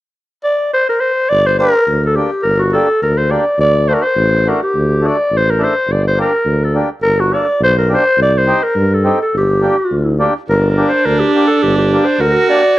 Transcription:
0.44 0.71 D5 medium
0.73 0.86 C5 medium
0.89 1.02 A#4 medium
1.00 1.30 C5 medium
1.29 1.65 G1 medium
1.29 1.48 D5 loud
1.46 1.58 C5 medium
1.59 1.73 A#3 medium
1.59 1.73 D4 medium
1.59 1.74 G4 medium
1.59 2.03 A#4 loud
1.87 2.21 D2 medium
2.03 2.18 A4 medium
2.03 2.08 A#4 medium
2.16 2.31 A#3 medium
2.16 2.30 D4 medium
2.16 2.44 G4 medium
2.16 2.31 G4 medium
2.43 2.78 G1 medium
2.43 2.60 A#4 medium
2.59 2.74 F#4 medium
2.73 2.87 A#3 medium
2.73 2.88 D4 medium
2.73 2.89 G4 medium
2.73 3.02 A4 medium
3.02 3.37 D2 medium
3.02 3.19 A#4 medium
3.17 3.33 C5 medium
3.30 3.45 A#3 medium
3.30 3.45 D4 medium
3.30 3.45 G4 medium
3.30 3.60 D5 medium
3.58 3.93 D2 loud
3.58 3.90 D5 loud
3.88 4.03 A3 medium
3.88 4.03 D4 medium
3.88 4.03 F#4 medium
3.88 3.96 C5 medium
3.94 4.04 A#4 medium
4.02 4.50 C5 medium
4.16 4.51 A1 loud
4.46 4.60 A3 medium
4.46 4.61 D4 medium
4.46 4.61 F#4 medium
4.46 4.62 A#4 medium
4.63 5.08 G4 medium
4.74 5.09 D2 medium
5.01 5.16 A3 medium
5.01 5.17 D4 medium
5.01 5.17 F#4 medium
5.07 5.39 D5 medium
5.31 5.66 A1 medium
5.37 5.52 C5 medium
5.50 5.65 A#4 medium
5.58 5.74 A3 medium
5.58 5.74 D4 medium
5.58 5.74 A4 medium
5.64 5.93 C5 medium
5.88 6.23 G1 loud
5.88 6.05 D5 medium
6.07 6.19 C5 medium
6.17 6.31 A#3 medium
6.17 6.32 D4 medium
6.17 6.33 G4 medium
6.21 6.65 A#4 medium
6.46 6.80 D2 medium
6.64 6.77 A4 medium
6.74 6.89 A#3 medium
6.74 6.89 D4 medium
6.74 6.90 G4 medium
7.02 7.37 G1 medium
7.02 7.21 A#4 medium
7.20 7.35 F#4 medium
7.32 7.46 A#3 medium
7.32 7.47 D4 medium
7.32 7.47 A4 medium
7.32 7.62 D5 medium
7.60 7.95 B1 loud
7.60 7.76 C5 medium
7.78 7.96 A#4 medium
7.89 8.04 A#3 medium
7.89 8.04 D4 medium
7.89 8.04 G4 medium
7.94 8.21 C5 medium
8.17 8.52 C2 medium
8.22 8.39 D5 medium
8.38 8.65 C5 medium
8.47 8.61 C4 medium
8.47 8.61 D#4 medium
8.47 8.62 G4 medium
8.63 8.95 A#4 medium
8.76 9.10 G2 loud
8.94 9.21 A4 medium
9.04 9.18 C4 medium
9.04 9.19 D#4 medium
9.04 9.19 G4 medium
9.22 9.34 A4 medium
9.33 9.68 G1 medium
9.33 10.17 G4 medium
9.61 9.76 A#3 medium
9.61 9.76 D4 medium
9.61 9.76 G4 medium
9.91 10.25 D2 medium
10.19 10.33 A#3 medium
10.19 10.34 D4 medium
10.19 10.34 G4 medium
10.48 10.83 G1 loud
10.48 12.22 D4 medium
10.48 10.67 A#4 medium
10.70 10.90 A#4 medium
10.77 10.91 A#3 medium
10.77 10.91 D4 medium
10.77 10.91 G4 medium
10.89 11.07 C5 medium
11.05 11.23 D2 medium
11.05 11.21 A#4 medium
11.19 11.46 G4 medium
11.34 11.48 A#3 medium
11.34 11.49 D4 medium
11.34 11.49 G4 medium
11.47 11.64 A4 medium
11.63 11.97 G1 loud
11.63 11.77 G4 medium
11.78 12.06 G4 medium
11.93 12.06 A#3 medium
11.93 12.07 D4 medium
11.93 12.07 G4 medium
12.05 12.22 C5 medium
12.19 12.36 D2 medium
12.19 12.79 F#4 loud
12.19 12.49 A#4 medium
12.49 12.63 A#3 medium
12.49 12.63 D4 medium
12.49 12.63 G4 medium
12.49 12.79 D5 loud

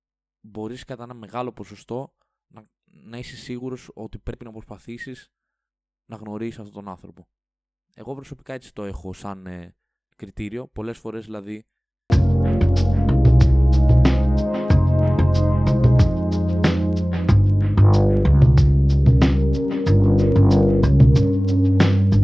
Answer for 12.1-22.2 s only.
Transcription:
12.10 12.58 F1 medium
12.10 17.28 G#3 loud
12.10 22.23 F4 medium
12.10 13.64 A#4 medium
12.10 22.23 F5 medium
12.10 kick loud
12.10 shaker soft
12.32 18.65 D#4 medium
12.61 13.06 F1 medium
12.76 shaker soft
13.07 14.35 C2 medium
13.07 18.38 C5 medium
13.25 low conga medium
13.41 kick loud
13.41 shaker soft
13.73 shaker soft
13.89 low conga medium
14.05 snare medium
14.05 shaker soft
14.37 shaker soft
14.70 15.16 F1 medium
14.70 kick loud
14.70 shaker soft
15.19 15.64 F1 medium
15.35 shaker soft
15.67 15.95 C2 medium
15.67 shaker soft
15.84 low conga medium
15.99 17.25 F2 medium
15.99 kick loud
15.99 shaker soft
16.32 shaker soft
16.64 snare medium
16.64 shaker soft
16.96 shaker soft
17.29 17.74 G1 loud
17.29 22.23 G3 medium
17.29 kick loud
17.29 shaker soft
17.56 22.23 C#4 medium
17.77 18.22 G1 medium
17.77 22.23 A#4 medium
17.93 shaker soft
18.25 19.51 C#2 loud
18.42 low conga medium
18.58 kick loud
18.58 shaker soft
18.90 shaker soft
19.06 low conga medium
19.22 snare medium
19.22 shaker soft
19.54 shaker soft
19.86 20.32 G1 loud
19.86 shaker soft
20.19 shaker soft
20.36 20.80 G1 medium
20.51 shaker medium
20.83 21.12 C#2 loud
20.83 shaker soft
21.00 low conga medium
21.15 22.11 G2 medium
21.15 shaker medium
21.48 shaker soft
21.80 snare medium
21.80 shaker medium
22.12 22.23 G1 medium
22.12 shaker soft

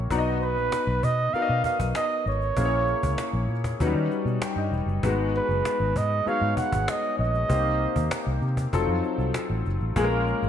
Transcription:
0.00 0.13 A#3 medium
0.00 0.13 E4 medium
0.00 0.11 F#4 medium
0.00 0.12 G4 medium
0.00 0.12 C#5 medium
0.10 0.57 B1 medium
0.10 1.04 B3 medium
0.10 1.04 D#4 medium
0.10 1.04 F#4 medium
0.10 0.18 D5 medium
0.10 1.04 A#5 medium
0.10 cajon bass loud
0.18 1.08 D#5 medium
0.26 cajon slap soft
0.41 1.05 B4 medium
0.41 cajon slap soft
0.57 0.69 A#1 medium
0.57 cajon slap soft
0.72 cajon slap loud
0.87 0.99 B1 loud
1.03 1.27 B2 medium
1.03 1.35 D#5 medium
1.03 cajon bass medium
1.19 cajon slap soft
1.34 2.28 B3 medium
1.34 2.28 D#4 medium
1.34 2.28 F#4 medium
1.34 2.28 A#4 medium
1.34 1.41 D5 medium
1.34 1.65 F5 loud
1.34 muted fingered electric bass stroke soft
1.34 cajon slap soft
1.42 2.31 D#5 medium
1.49 1.61 B2 loud
1.64 1.79 F5 medium
1.64 cajon bass medium
1.80 1.92 B1 medium
1.80 cajon bass medium
1.80 cajon slap soft
1.95 2.25 D#5 medium
1.95 cajon slap loud
2.26 2.50 G#1 medium
2.26 3.46 C#5 medium
2.26 cajon slap soft
2.41 cajon slap soft
2.56 2.93 A#1 loud
2.56 3.50 A#3 medium
2.56 3.50 C#4 medium
2.56 3.51 E4 medium
2.56 3.51 G#4 medium
2.56 2.64 C5 medium
2.56 cajon bass loud
2.65 3.54 C#5 medium
2.87 cajon slap soft
3.03 3.15 C#2 medium
3.03 cajon bass medium
3.18 cajon slap loud
3.33 3.46 A#1 loud
3.48 3.73 A#2 medium
3.48 cajon slap soft
3.64 cajon bass medium
3.64 cajon slap soft
3.80 3.92 D#2 loud
3.80 3.87 F#3 medium
3.80 4.73 C#4 medium
3.80 4.74 D#4 medium
3.80 4.74 F#4 medium
3.80 4.74 B4 medium
3.80 cajon bass medium
3.87 4.77 G3 medium
3.95 4.07 D#3 medium
4.11 cajon slap soft
4.25 4.38 B2 medium
4.25 cajon slap soft
4.42 4.56 G5 medium
4.42 cajon slap loud
4.56 4.68 G2 medium
4.56 5.00 D#5 medium
4.71 4.84 E1 medium
4.71 cajon slap soft
4.86 4.99 F#1 medium
4.86 cajon slap soft
5.03 5.39 G#1 medium
5.03 5.96 G#3 medium
5.03 5.96 B3 medium
5.03 5.97 D#4 medium
5.03 5.97 F#4 medium
5.03 5.97 B4 medium
5.03 cajon bass loud
5.18 cajon slap soft
5.34 5.99 B4 medium
5.34 cajon slap soft
5.49 5.61 F#1 medium
5.49 cajon slap soft
5.65 cajon slap medium
5.80 5.92 G#1 medium
5.96 6.20 G#2 loud
5.96 6.30 D#5 medium
5.96 cajon bass medium
6.11 cajon slap soft
6.26 7.20 G#3 medium
6.26 7.20 B3 medium
6.26 7.20 D#4 medium
6.26 7.20 F#4 medium
6.26 7.20 C#5 medium
6.26 6.57 F5 loud
6.26 muted fingered electric bass stroke soft
6.26 cajon slap soft
6.41 6.54 G#2 medium
6.57 6.91 F#5 medium
6.57 cajon bass medium
6.72 6.85 G#1 medium
6.72 cajon bass medium
6.72 cajon slap soft
6.88 7.19 D#5 medium
6.88 cajon slap loud
7.19 7.43 A#1 medium
7.19 8.38 D#5 medium
7.19 cajon slap soft
7.34 cajon slap soft
7.49 7.86 C2 medium
7.49 8.43 A#3 medium
7.49 8.43 C4 medium
7.49 8.43 D#4 medium
7.49 8.43 G4 medium
7.49 8.43 C5 medium
7.49 cajon bass loud
7.81 cajon slap soft
7.96 8.08 D#2 medium
7.96 cajon bass medium
8.11 cajon slap loud
8.27 8.39 C2 medium
8.41 8.66 C3 medium
8.41 cajon slap soft
8.57 cajon bass medium
8.57 cajon slap soft
8.73 8.85 F1 loud
8.73 9.66 F#3 medium
8.73 9.66 C4 medium
8.73 9.66 D#4 medium
8.73 9.67 F4 medium
8.73 9.67 A4 medium
8.73 cajon bass medium
8.88 9.00 F2 medium
9.04 cajon slap soft
9.18 9.30 C2 medium
9.18 cajon slap soft
9.34 cajon slap loud
9.50 9.62 A1 medium
9.65 9.77 F#1 medium
9.65 cajon slap soft
9.81 9.93 A1 medium
9.81 cajon slap soft
9.96 10.32 A#1 medium
9.96 10.49 G#3 medium
9.96 10.49 A#3 medium
9.96 10.49 C#4 medium
9.96 10.49 F4 medium
9.96 10.03 G#4 medium
9.96 cajon bass loud
10.04 10.49 A#4 medium
10.11 cajon slap soft
10.27 cajon slap soft
10.42 10.49 G#1 medium
10.42 cajon slap soft

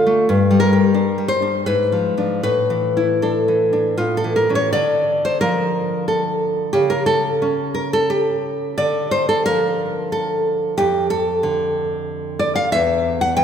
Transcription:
0.00 0.25 D3 medium
0.00 0.29 F4 medium
0.00 0.29 A4 medium
0.00 0.26 F5 medium
0.06 0.29 A3 medium
0.29 1.62 G2 medium
0.51 1.17 G3 medium
0.60 1.26 A#4 medium
0.73 1.66 G4 medium
0.94 1.41 D4 medium
1.18 1.66 G3 soft
1.28 1.64 C5 medium
1.42 1.66 D4 soft
1.66 2.41 G#2 medium
1.66 2.40 B4 medium
1.92 2.16 F3 soft
2.17 2.41 F3 soft
2.17 2.41 D4 soft
2.43 3.93 A2 medium
2.43 3.19 B4 medium
2.70 3.47 E3 soft
2.97 3.97 E4 medium
3.22 3.72 D4 medium
3.22 3.94 A4 medium
3.48 3.97 E3 soft
3.73 3.97 D4 soft
3.97 4.70 A2 medium
3.97 4.16 F4 medium
4.17 4.35 A4 medium
4.24 4.48 E3 soft
4.36 4.54 A#4 medium
4.49 4.70 E3 soft
4.49 4.71 C#4 soft
4.55 4.72 C#5 medium
4.73 6.71 D3 medium
4.73 5.23 D5 loud
5.25 5.40 C5 medium
5.41 6.73 F3 medium
5.41 6.05 A#4 loud
6.08 6.71 A4 medium
6.73 8.74 C#3 medium
6.73 6.90 G4 medium
6.90 7.06 A#4 medium
7.06 7.73 A4 medium
7.42 8.78 C#4 medium
7.74 7.92 A#4 medium
7.93 8.10 A4 medium
8.10 8.75 G4 medium
8.78 10.74 D3 medium
8.78 9.11 D5 medium
9.11 9.28 C5 medium
9.29 9.45 A4 medium
9.46 10.79 F3 soft
9.46 10.10 A#4 loud
10.12 10.75 A4 medium
10.78 12.68 F2 medium
10.78 11.09 G4 loud
11.10 12.04 A4 medium
11.43 12.72 D3 medium
12.39 12.55 D5 medium
12.55 12.72 F5 medium
12.72 13.44 E2 medium
12.72 13.18 E5 loud
13.21 13.36 F#5 medium
13.37 13.44 E3 medium
13.37 13.44 G5 medium

